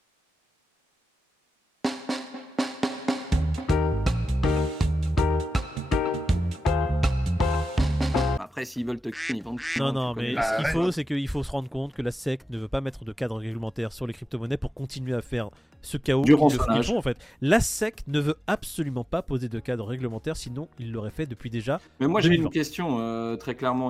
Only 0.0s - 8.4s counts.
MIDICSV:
0, 0, Header, 1, 4, 480
1, 0, Start_track
1, 0, Key_signature, -3, "major"
1, 0, Tempo, 741931
1, 227, Time_signature, 4, 2, 24, 8
1, 5418, End_track
2, 0, Start_track
2, 0, Title_t, "Upright piano"
2, 0, Program_c, 0, 0
2, 2384, Note_on_c, 0, 63, 86
2, 2388, Note_on_c, 0, 67, 78
2, 2393, Note_on_c, 0, 70, 100
2, 2490, Note_off_c, 0, 63, 0
2, 2492, Note_off_c, 0, 67, 0
2, 2495, Note_off_c, 0, 70, 0
2, 2867, Note_on_c, 0, 63, 88
2, 2871, Note_on_c, 0, 67, 78
2, 2874, Note_on_c, 0, 70, 91
2, 2972, Note_off_c, 0, 63, 0
2, 2974, Note_off_c, 0, 67, 0
2, 2975, Note_off_c, 0, 70, 0
2, 3345, Note_on_c, 0, 63, 80
2, 3350, Note_on_c, 0, 67, 79
2, 3353, Note_on_c, 0, 70, 95
2, 3451, Note_off_c, 0, 63, 0
2, 3453, Note_off_c, 0, 67, 0
2, 3455, Note_off_c, 0, 70, 0
2, 3825, Note_on_c, 0, 63, 93
2, 3828, Note_on_c, 0, 67, 85
2, 3832, Note_on_c, 0, 70, 99
2, 3931, Note_off_c, 0, 63, 0
2, 3932, Note_off_c, 0, 67, 0
2, 3934, Note_off_c, 0, 70, 0
2, 4303, Note_on_c, 0, 65, 95
2, 4305, Note_on_c, 0, 68, 83
2, 4311, Note_on_c, 0, 72, 93
2, 4410, Note_off_c, 0, 65, 0
2, 4411, Note_off_c, 0, 68, 0
2, 4414, Note_off_c, 0, 72, 0
2, 4785, Note_on_c, 0, 65, 81
2, 4788, Note_on_c, 0, 68, 73
2, 4792, Note_on_c, 0, 72, 98
2, 4891, Note_off_c, 0, 65, 0
2, 4893, Note_off_c, 0, 68, 0
2, 4895, Note_off_c, 0, 72, 0
2, 5265, Note_on_c, 0, 65, 84
2, 5270, Note_on_c, 0, 68, 80
2, 5273, Note_on_c, 0, 72, 93
2, 5371, Note_off_c, 0, 65, 0
2, 5374, Note_off_c, 0, 68, 0
2, 5375, Note_off_c, 0, 72, 0
2, 5418, End_track
3, 0, Start_track
3, 0, Title_t, "Fingered electric bass"
3, 0, Program_c, 1, 33
3, 2152, Note_on_c, 1, 39, 99
3, 2275, Note_off_c, 1, 39, 0
3, 2391, Note_on_c, 1, 39, 91
3, 2514, Note_off_c, 1, 39, 0
3, 2532, Note_on_c, 1, 32, 80
3, 2616, Note_off_c, 1, 32, 0
3, 2628, Note_on_c, 1, 34, 86
3, 2753, Note_off_c, 1, 34, 0
3, 2767, Note_on_c, 1, 36, 90
3, 2853, Note_off_c, 1, 36, 0
3, 2870, Note_on_c, 1, 38, 83
3, 2994, Note_off_c, 1, 38, 0
3, 3110, Note_on_c, 1, 39, 89
3, 3319, Note_off_c, 1, 39, 0
3, 3350, Note_on_c, 1, 39, 90
3, 3474, Note_off_c, 1, 39, 0
3, 4072, Note_on_c, 1, 41, 92
3, 4195, Note_off_c, 1, 41, 0
3, 4312, Note_on_c, 1, 39, 84
3, 4435, Note_off_c, 1, 39, 0
3, 4457, Note_on_c, 1, 38, 84
3, 4539, Note_off_c, 1, 38, 0
3, 4553, Note_on_c, 1, 36, 84
3, 4676, Note_off_c, 1, 36, 0
3, 4698, Note_on_c, 1, 41, 79
3, 4780, Note_off_c, 1, 41, 0
3, 4792, Note_on_c, 1, 39, 77
3, 4915, Note_off_c, 1, 39, 0
3, 5034, Note_on_c, 1, 38, 83
3, 5241, Note_off_c, 1, 38, 0
3, 5275, Note_on_c, 1, 36, 94
3, 5397, Note_off_c, 1, 36, 0
3, 5418, End_track
4, 0, Start_track
4, 0, Title_t, "Drums"
4, 1194, Note_on_c, 9, 38, 52
4, 1259, Note_off_c, 9, 38, 0
4, 1353, Note_on_c, 9, 38, 50
4, 1417, Note_off_c, 9, 38, 0
4, 1673, Note_on_c, 9, 38, 67
4, 1738, Note_off_c, 9, 38, 0
4, 1832, Note_on_c, 9, 38, 94
4, 1897, Note_off_c, 9, 38, 0
4, 1995, Note_on_c, 9, 38, 81
4, 2060, Note_off_c, 9, 38, 0
4, 2148, Note_on_c, 9, 42, 84
4, 2149, Note_on_c, 9, 36, 106
4, 2152, Note_on_c, 9, 64, 82
4, 2213, Note_off_c, 9, 42, 0
4, 2214, Note_off_c, 9, 36, 0
4, 2217, Note_off_c, 9, 64, 0
4, 2292, Note_on_c, 9, 42, 52
4, 2357, Note_off_c, 9, 42, 0
4, 2390, Note_on_c, 9, 36, 86
4, 2391, Note_on_c, 9, 42, 69
4, 2455, Note_off_c, 9, 36, 0
4, 2456, Note_off_c, 9, 42, 0
4, 2629, Note_on_c, 9, 36, 102
4, 2630, Note_on_c, 9, 42, 102
4, 2632, Note_on_c, 9, 37, 95
4, 2694, Note_off_c, 9, 36, 0
4, 2694, Note_off_c, 9, 42, 0
4, 2697, Note_off_c, 9, 37, 0
4, 2773, Note_on_c, 9, 42, 55
4, 2838, Note_off_c, 9, 42, 0
4, 2869, Note_on_c, 9, 36, 87
4, 2872, Note_on_c, 9, 46, 73
4, 2873, Note_on_c, 9, 63, 49
4, 2873, Note_on_c, 9, 64, 66
4, 2934, Note_off_c, 9, 36, 0
4, 2937, Note_off_c, 9, 46, 0
4, 2938, Note_off_c, 9, 63, 0
4, 2938, Note_off_c, 9, 64, 0
4, 3109, Note_on_c, 9, 64, 70
4, 3110, Note_on_c, 9, 42, 81
4, 3111, Note_on_c, 9, 36, 105
4, 3174, Note_off_c, 9, 64, 0
4, 3175, Note_off_c, 9, 36, 0
4, 3175, Note_off_c, 9, 42, 0
4, 3251, Note_on_c, 9, 42, 45
4, 3316, Note_off_c, 9, 42, 0
4, 3347, Note_on_c, 9, 64, 71
4, 3349, Note_on_c, 9, 36, 87
4, 3351, Note_on_c, 9, 42, 68
4, 3412, Note_off_c, 9, 64, 0
4, 3413, Note_off_c, 9, 36, 0
4, 3416, Note_off_c, 9, 42, 0
4, 3493, Note_on_c, 9, 42, 38
4, 3558, Note_off_c, 9, 42, 0
4, 3590, Note_on_c, 9, 36, 104
4, 3590, Note_on_c, 9, 42, 82
4, 3593, Note_on_c, 9, 63, 48
4, 3596, Note_on_c, 9, 37, 99
4, 3654, Note_off_c, 9, 42, 0
4, 3655, Note_off_c, 9, 36, 0
4, 3657, Note_off_c, 9, 63, 0
4, 3661, Note_off_c, 9, 37, 0
4, 3731, Note_on_c, 9, 63, 70
4, 3733, Note_on_c, 9, 42, 49
4, 3795, Note_off_c, 9, 63, 0
4, 3798, Note_off_c, 9, 42, 0
4, 3827, Note_on_c, 9, 42, 72
4, 3830, Note_on_c, 9, 36, 81
4, 3834, Note_on_c, 9, 63, 70
4, 3892, Note_off_c, 9, 42, 0
4, 3895, Note_off_c, 9, 36, 0
4, 3899, Note_off_c, 9, 63, 0
4, 3971, Note_on_c, 9, 63, 54
4, 3974, Note_on_c, 9, 42, 33
4, 4036, Note_off_c, 9, 63, 0
4, 4039, Note_off_c, 9, 42, 0
4, 4070, Note_on_c, 9, 36, 114
4, 4070, Note_on_c, 9, 42, 86
4, 4070, Note_on_c, 9, 64, 80
4, 4134, Note_off_c, 9, 64, 0
4, 4135, Note_off_c, 9, 36, 0
4, 4135, Note_off_c, 9, 42, 0
4, 4214, Note_on_c, 9, 42, 49
4, 4279, Note_off_c, 9, 42, 0
4, 4311, Note_on_c, 9, 36, 85
4, 4311, Note_on_c, 9, 42, 70
4, 4376, Note_off_c, 9, 36, 0
4, 4376, Note_off_c, 9, 42, 0
4, 4550, Note_on_c, 9, 36, 96
4, 4552, Note_on_c, 9, 42, 93
4, 4554, Note_on_c, 9, 37, 99
4, 4615, Note_off_c, 9, 36, 0
4, 4617, Note_off_c, 9, 42, 0
4, 4619, Note_off_c, 9, 37, 0
4, 4697, Note_on_c, 9, 42, 54
4, 4761, Note_off_c, 9, 42, 0
4, 4789, Note_on_c, 9, 63, 44
4, 4789, Note_on_c, 9, 64, 70
4, 4790, Note_on_c, 9, 36, 89
4, 4792, Note_on_c, 9, 46, 75
4, 4854, Note_off_c, 9, 36, 0
4, 4854, Note_off_c, 9, 63, 0
4, 4854, Note_off_c, 9, 64, 0
4, 4857, Note_off_c, 9, 46, 0
4, 5030, Note_on_c, 9, 64, 71
4, 5031, Note_on_c, 9, 36, 104
4, 5039, Note_on_c, 9, 38, 50
4, 5095, Note_off_c, 9, 64, 0
4, 5096, Note_off_c, 9, 36, 0
4, 5104, Note_off_c, 9, 38, 0
4, 5179, Note_on_c, 9, 38, 49
4, 5244, Note_off_c, 9, 38, 0
4, 5269, Note_on_c, 9, 64, 66
4, 5278, Note_on_c, 9, 38, 69
4, 5333, Note_off_c, 9, 64, 0
4, 5343, Note_off_c, 9, 38, 0
4, 5418, End_track
0, 0, End_of_file